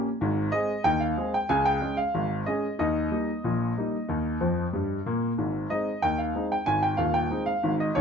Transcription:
grand piano
0.21 G#1 G#2
0.52 G#3 C4 G#4 D#5
0.84 D#2 D#3 G5
1.00 F5
1.17 G#3 C4 G#4
1.34 G5
1.49 C#2 C#3 G#5
1.65 G5
1.82 G#3 C#4 G#4
1.97 F5
2.14 G#1 G#2
2.46 G#3 C#4 G#4 D#5
2.79 D#2 D#3 D#5
3.11 G3 A#3 D#4
3.44 A#1 A#2
3.78 G3 A#3 D#4
4.09 D#2 D#3
4.41 F2 F3
4.73 G2 G3
5.06 A#2 A#3
5.38 G#1 G#2
5.70 G#3 C4 D#4 D#5
6.02 D#2 D#3 G5
6.18 F5
6.35 G#3 C4 D#4
6.52 G5
6.66 G#1 G#2 G#5
6.83 G5
6.97 D#1 D#2 F5
7.14 G5
7.31 G#3 C4 D#4
7.46 F5
7.63 G#1 G#2
7.80 D#5
7.95 D#2 D#3 C#5

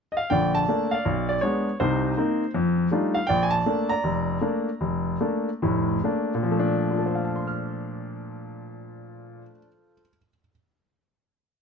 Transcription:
grand piano
0.12 D#5
0.17 F5
0.30 A#1 D3 D5 G5
0.55 A5
0.68 A3 A#3 D4
0.91 D5 F5
1.05 B1
1.29 D5
1.41 G#3 B3 D4 C#5
1.80 C2 C3 D#4 C5
2.17 A#3 C4 D#4
2.54 F2
2.91 G3 A3 D4 D#4 F4
3.14 F5
3.27 A#1 D5 G5
3.43 G#5
3.51 A5
3.66 A3 A#3 D4
3.89 D5 A#5
4.04 F1
4.41 A3 A#3 D4
4.81 F1
5.21 A3 A#3 D4
5.62 F1 A2
6.04 A3 A#3 D4
6.34 A#2
6.43 F3
6.51 A3
6.59 D4
6.91 F4
6.98 A4
7.06 C5
7.15 F5
7.25 A5
7.36 C6
7.47 F6

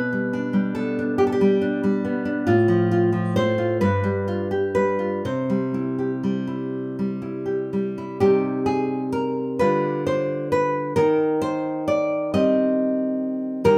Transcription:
nylon-string guitar
Already playing: B2 B4
0.13 G3
0.33 D4
0.53 G3
0.75 B3 A4
0.99 D4
1.18 G4
1.27 A4
1.32 G4
1.41 G3
1.61 D4
1.84 G3
2.05 B3
2.25 D4
2.47 A2 F4
2.68 F3
2.91 F4
3.12 F3
3.36 A3 C5
3.58 F4
3.81 G2 B4
4.04 G3
4.28 F4
4.51 G4
4.75 G3 B4
4.99 F4
5.25 C3 C5
5.50 G3
5.74 E4
5.99 G4
6.23 G3
6.47 E4
6.99 G3
7.22 E4
7.46 G4
7.73 G3
7.98 E4
8.20 C3 G3 D#4 G4
8.66 G#4
9.12 A#4
9.59 D3 G3 F4 B4
10.07 C5
10.52 B4
10.96 D#3 A#4
11.42 C5
11.88 D5
12.34 G3 C4 D#5
13.64 D#3 G3 A#3 A#4

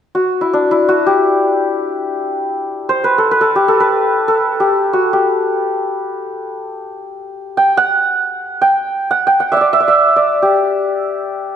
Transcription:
santur
0.15 F#4
0.41 E4
0.53 D4
0.71 E4
0.89 F#4
1.07 G4
2.89 C5
3.04 B4
3.18 A4
3.31 B4
3.41 A4
3.56 G4
3.68 A4
3.80 B4
4.28 A4
4.60 G4
4.93 F#4
5.13 G4
7.57 G5
7.77 F#5
8.62 G5
9.11 F#5
9.27 G5
9.40 F#5
9.52 D5 E5
9.57 E5
9.61 D5
9.73 E5
9.80 D5
9.88 E5
10.16 D5
10.42 G4

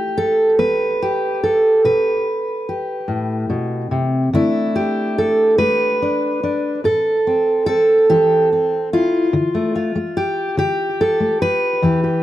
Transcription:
steel-string acoustic guitar
Already playing: G4
0.17 A4
0.59 B3 B4
1.02 G4
1.44 A4
1.85 B2 B4
2.69 G4
3.08 A2
3.50 B2
3.91 C3
4.33 D3 A3 D4 E4
4.76 G4
5.18 A4
5.58 A3 B4
6.02 D4
6.43 D4
6.84 A2 A4
7.27 C4
7.66 C4 A4
8.10 E3 C4 G4
8.53 C4
8.93 E4 F4
9.33 D3
9.55 A3
9.75 F4
9.95 A3
10.17 G4
10.57 D3 G4
11.01 A4
11.20 A3
11.42 B4
11.82 E2 E3 G4
12.04 G4

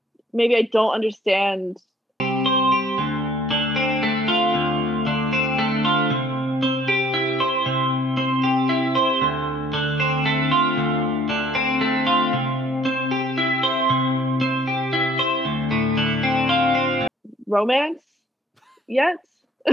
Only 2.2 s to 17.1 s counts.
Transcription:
clean electric guitar
Already playing: C3 G3 C4
2.20 G4
2.46 C5
2.72 G4
2.98 D2
3.51 D3
3.76 C4
4.03 A3
4.28 F4
4.54 D2
5.07 D3
5.33 C4
5.59 A3
5.85 F4
6.10 C3
6.63 C4
6.88 G4
7.14 E4
7.40 C5
7.66 C3
8.17 C4
8.44 G4
8.69 E4
8.95 C5
9.21 D2
9.73 D3
10.00 C4
10.26 A3
10.51 F4
10.77 D2
11.29 D3
11.55 C4
11.81 A3
12.07 F4
12.33 C3
12.85 C4
13.11 G4
13.38 E4
13.63 C5
13.90 C3
14.41 C4
14.67 G4
14.93 E4
15.19 C5
15.45 D2
15.71 A2
15.97 D3
16.23 C4
16.49 F4
16.75 C4
17.01 D2

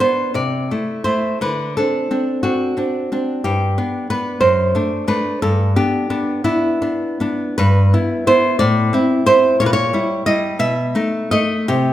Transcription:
nylon-string guitar
0.00 B3 D4 C5
0.34 C3 D5
0.71 A3 E4
1.04 A3 E4 C5
1.41 D3 B4
1.77 C4 D4 A4
2.11 C4 D4
2.43 C4 D4 F#4
2.77 C4 D4
3.12 C4 D4
3.44 G2 G4
3.78 B3 D4
4.10 B3 D4 B4
4.41 F#2 C5
4.75 A3 D4
5.08 A3 D4 B4
5.42 G2 A4
5.76 B3 D4 G4
6.10 B3 D4
6.44 B3 D4 E4
6.82 B3 D4
7.20 B3 D4
7.58 G2 B4
7.94 B3 E4
8.27 B3 E4 C5
8.59 A2 D5
8.93 C4 E4
9.26 C4 E4 C5
9.60 A#2 C#5
9.66 B4
9.73 C#5
9.93 G3 E4
10.26 G3 E4 D#5
10.59 B2 E5
10.95 A3 D#4
11.31 A3 D#4 D#5
11.68 C3 G4

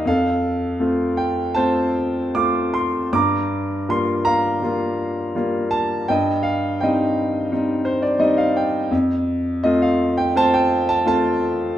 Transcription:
grand piano
0.05 F2 A4 F5
0.80 A3 C4 F4
1.17 G5
1.55 A3 C4 F4 C5 A5
2.35 A3 C4 F4 D6
2.74 C6
3.13 G2 A#5 D6
3.89 G3 A#3 F4 C6
4.25 F5 A#5
4.62 G3 A#3 F4
5.35 G3 A#3 F4
5.71 A5
6.08 G2 D#5 G5
6.43 F5
6.81 G3 C4 D#4 D#5 G5
7.52 G3 C4 D#4
7.85 C5
8.02 D5
8.19 G3 C4 D#4 D#5
8.38 F5
8.57 G5
8.91 F2
9.63 A3 C4 F4 D#5
9.82 F5
10.17 G5
10.35 A3 C4 F4 C5 A5
10.54 G5
10.89 A5
11.05 A3 C4 F4 A5

